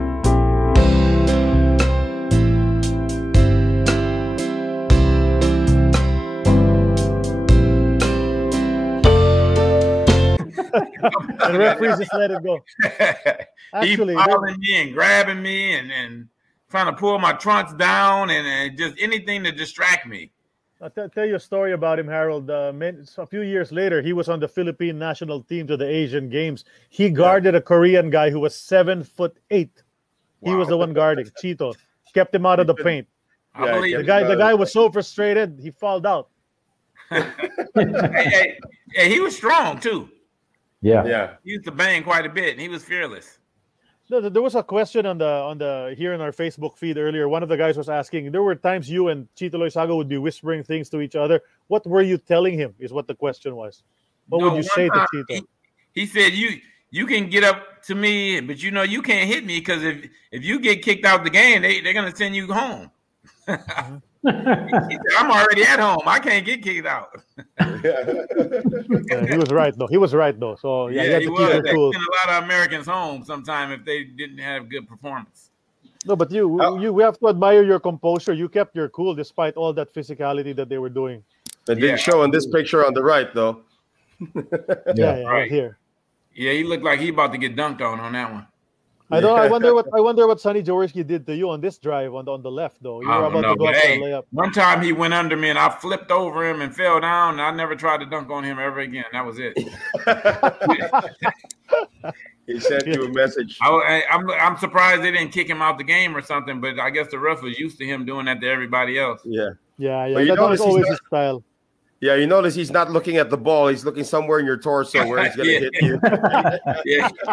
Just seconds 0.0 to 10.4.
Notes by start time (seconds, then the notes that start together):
Already playing: C2 C4 E4 G4 A4 E5
0.23 A#1 C4 E4 G4, closed hi-hat
0.75 C2 C3 E3 G3 C4 E4 G4 C5, kick, crash
1.27 C3 E3 G3 C4 E4 C5, closed hi-hat
1.53 C2
1.79 G3 C4 E4 C5, cross-stick, closed hi-hat
2.31 A1 G3 C4 E4 C5, closed hi-hat
2.83 closed hi-hat
3.09 closed hi-hat
3.34 G1 G3 C4 E4 C5, kick, closed hi-hat
3.86 G3 C4 E4 C5, cross-stick, closed hi-hat
4.38 G3 C4 E4 C5, closed hi-hat
4.90 C2 C3 E3 G3 C4 E4 C5, kick, closed hi-hat
5.41 C3 E3 G3 C4 E4 C5, closed hi-hat
5.67 C2, closed hi-hat
5.93 G3 C4 E4 C5, cross-stick, closed hi-hat
6.45 G1 E3 G3 C4 E4 C5, closed hi-hat
6.97 closed hi-hat
7.24 closed hi-hat
7.49 A#1 G3 C4 E4 C5, kick, closed hi-hat
8.00 G3 C4 E4 C5, cross-stick, closed hi-hat
8.52 G3 C4 E4 C5, closed hi-hat
9.03 F1 F3 A3 C4 F4 A4 D5, kick, crash
9.56 A3 C4 F4 A4, ride
9.81 ride
10.07 F1 A3 C4 F4 A4 C5, snare, ride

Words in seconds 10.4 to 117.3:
the referees just let it go. he Actually, following me and grabbing me and, and trying to pull my trunks down and, and just anything to distract me. I'll t- tell you a story about him, Harold. Uh, man, a few years later, he was on the Philippine national team to the Asian Games. He guarded a Korean guy who was seven foot eight. He was the one guarding Chito. Kept him out of the paint. Yeah, The guy, the guy was so frustrated, he fouled out. hey, hey, hey, he was strong too. Yeah. Yeah, He used to bang quite a bit, and he was fearless. There was a question on the on the here in our Facebook feed earlier. One of the guys was asking. There were times you and Chito Loyzaga would be whispering things to each other. What were you telling him? Is what the question was. What No, would you say to Chito? He, he said, "You you can get up to me, but you know you can't hit me because if if you get kicked out the game, they they're gonna send you home." said, uh-huh. "I'm already at home. I can't get kicked out." Yeah, he was right though. He was right though. So yeah, you Yeah, had he to was. keep it cool. a lot of Americans home sometime if they didn't have good performance. No, but you, Oh. you, we have to admire your composure. You kept your cool despite all that physicality that they were doing. it Yeah. didn't show in this picture on the right though. Yeah, yeah, right. here. Yeah, he looked like he about to get dunked on on that one. I don't. I wonder what I wonder what Sonny Jaworski did to you on this drive on the, on the left though. You I were about know, to go up hey, layup. one time he went under me and I flipped over him and fell down. And I never tried to dunk on him ever again. That was it. He sent you a message. I, I, I'm I'm surprised they didn't kick him out the game or something. But I guess the ref was used to him doing that to everybody else. Yeah. Yeah, yeah. But you That was notice he's always not- his style. Yeah, you notice he's not looking at the ball. He's looking somewhere in your torso where he's going to Yeah. hit you. Yeah,